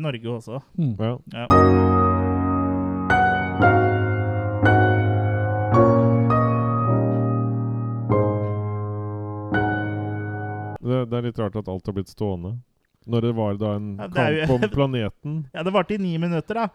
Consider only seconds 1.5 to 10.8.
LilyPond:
\new Staff \with { instrumentName = "Grand piano" } { \time 4/4 \key aes \mixolydian \tempo 4 = 54 << { <ees'' ees'''>4. <ges'' ges'''>8 <f'' f'''>4 <ges'' ges'''>4 | <des'' des'''>8 <ees'' ees'''>4. <c'' c'''>4 <ges'' ges'''>4 | } \\ { <ges, bes ees' ges'>2 <aes, c' ees' ges'>4 <aes, c' ees' ges'>4 | <bes, bes des' f'>4 <bes, g des' ees'>4 <aes, aes ees' aes'>4 <aes, aes ees' aes'>4 | } >> }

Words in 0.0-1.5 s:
Norge også. Mm. Ja. Ja.